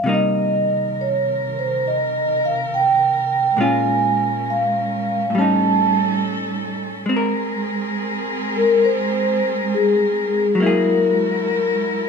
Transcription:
Already playing: F5
0.04 C3 D#3 G3 A#3 A#4
0.09 D#4
0.14 D#5
1.01 C#5
1.59 C5
1.87 D#5
2.45 F5
2.74 G5
3.57 A#2 G#3 C#4 F4
3.62 G#5
4.50 F5
5.30 A2 D#4 A4
5.34 G3 C#4
5.39 D#4 A5
7.05 G#3 C4 G#4 A#4
7.09 C4
7.16 A#4
8.56 A#4
8.85 C5
9.74 G#4
10.55 F#3 E4 F#4 A#4
10.60 A#3 E4 A#4
10.66 G#4

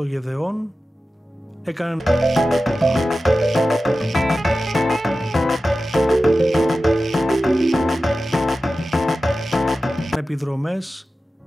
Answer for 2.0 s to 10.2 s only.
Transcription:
2.06 E1 B4 D5, bombo low, bombo rim, cowbell, high conga, long guiro
2.22 C5 E5
2.36 B3 E4 G#4 E5 G#5, bombo rim, high conga, short guiro
2.51 B4 D5, bombo rim, short guiro
2.66 G#1, bombo rim, cowbell, high conga, low conga, long guiro
2.81 E1 C5 E5, high conga
2.95 E2 B3 E4 G#4, bombo low, bombo rim, high conga, low conga, short guiro
3.10 bombo rim, short guiro
3.25 A1 A4 C5, bombo low, bombo rim, cowbell, high conga, long guiro
3.41 B4 D5
3.54 C4 E4 A4 C5 E5, bombo rim, high conga, short guiro
3.70 B4 D5, bombo rim, short guiro
3.85 C2 A4 C5, bombo rim, cowbell, high conga, low conga, long guiro
4.00 A1
4.14 C2 C4 E4 A4, bombo low, bombo rim, high conga, short guiro
4.30 bombo rim, high conga, short guiro
4.37 G#4
4.45 A1 A4, bombo low, bombo rim, cowbell, high conga, long guiro
4.67 G#4
4.74 C4 E4 A4, bombo rim, high conga, short guiro
4.90 A4, bombo rim, short guiro
5.05 C2, bombo rim, cowbell, high conga, low conga, long guiro
5.20 A1
5.30 C4 G#4
5.34 C2 E4 B4, bombo low, bombo rim, high conga, short guiro
5.49 bombo rim, short guiro
5.64 A1, bombo low, bombo rim, cowbell, high conga, long guiro
5.94 C2 C4 E4 A4 C5, bombo rim, high conga, short guiro
6.09 F#4 A4, bombo rim, short guiro
6.24 E2 E4 A4, bombo rim, cowbell, high conga, low conga, long guiro
6.40 A4 C5, high conga
6.54 E2 C4 E4 A4, bombo low, bombo rim, high conga, low timbale, short guiro
6.69 bombo rim, high conga, short guiro
6.84 A1 E4 A4, bombo low, bombo rim, cowbell, long guiro
7.13 C2 C4 E4 A4, bombo rim, high conga, short guiro
7.29 E4 G4, bombo rim, short guiro
7.44 E2 C4 F#4, bombo rim, cowbell, high conga, low conga, long guiro
7.61 C4 E4
7.73 E2 C4 E4 A4, bombo low, bombo rim, high conga, low conga, low timbale, short guiro
7.89 bombo rim, short guiro
8.03 A1, bombo low, bombo rim, cowbell, high conga, long guiro
8.33 C2 C4 E4 A4, bombo rim, high conga, short guiro
8.48 bombo rim, short guiro
8.63 E2, bombo rim, cowbell, high conga, low conga, long guiro
8.78 high conga
8.93 E2 C4 E4 A4, bombo low, bombo rim, high conga, short guiro
9.08 bombo rim, high conga, short guiro
9.23 A1, bombo low, bombo rim, cowbell, high conga, low conga, long guiro
9.52 C2 C4 E4 A4, bombo rim, high conga, short guiro
9.68 bombo rim, short guiro
9.83 E2, bombo rim, cowbell, high conga, low conga, long guiro
9.98 F#1, high conga

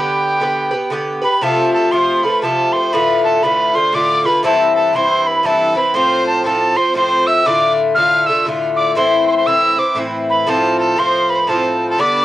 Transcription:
Already playing: D3 B3 G4 B4 G5
0.40 D3 B3 G4 B4
0.71 B3 G4 B4
0.90 D3 B3 G4 B4
1.21 B3 G4 B4 B5
1.41 C3 F3 A3 F4 A4 A5
1.74 A4 A5
1.91 C3 F3 A3 F4 C5 C6
2.23 F3 A3 F4 B4 B5
2.42 C3 F3 A3 F4 A4 A5
2.73 C5 C6
2.93 A2 D3 A3 F4 B4 B5
3.24 A4 A5
3.43 A2 D3 A3 F4 B4 B5
3.73 D3 A3 F4 C5 C6
3.93 A2 D3 A3 F4 D5 D6
4.24 D3 A3 F4 B4 B5
4.43 G2 E3 C4 E4 A4 A5
4.75 A4 A5
4.93 G2 E3 C4 E4 C5 C6
5.26 B4 B5
5.43 G2 E3 C4 E4 A4 A5
5.74 E3 C4 E4 B4 B5
5.94 A2 F3 C4 F4 C5 C6
6.27 A5
6.44 A2 F3 C4 F4 A4 A5
6.75 F3 C4 F4 C5 C6
6.94 A2 F3 C4 F4 C5 C6
7.27 E5 E6
7.45 A2 D3 A3 F4 D5 D6
7.95 A2 D3 A3 F4 F5 F6
8.26 D3 A3 F4 E5 E6
8.45 A2 D3 A3 F4
8.76 D5 D6
8.95 A2 E3 C4 E4 C5 C6
9.28 C5 C6
9.32 C6
9.37 C5 C6
9.46 A2 E3 C4 E4 E5 E6
9.76 E3 C4 E4 D6
9.95 A2 E3 C4 E4
10.30 B4 B5
10.47 A2 F3 C4 F4 A4 A5
10.79 A4 A5
10.96 A2 F3 C4 F4 C5 C6
11.29 B4 B5
11.35 C5
11.40 B4
11.47 A2 F3 C4 F4 A4 A5
11.90 A4 A5
11.98 G2 D3 B3 D4 D5 D6

